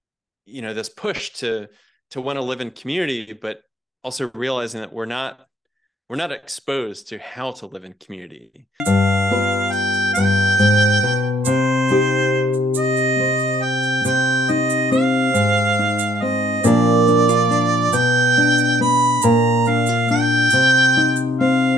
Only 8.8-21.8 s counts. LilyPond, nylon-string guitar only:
\new Staff \with { instrumentName = "Nylon-string guitar" } { \time 6/8 \key c \minor \tempo 4. = 46 << { r8 <b f' b'>2~ <b f' b'>8 | r8 <c' ees' g'>4. c'4 | r8 ees'8 c'8 r8 ees'8 c'8 | <f d' f' bes'>8 d'16 f'16 d'8 r8 d'8 b8 |
r8 d'16 f'16 d'8 r8 ees'8 c'8 | } \\ { g,4. g,8 aes,8 b,8 | c2. | c4. aes,4. | bes,4. b,4. |
bes,4. c4. | } >> }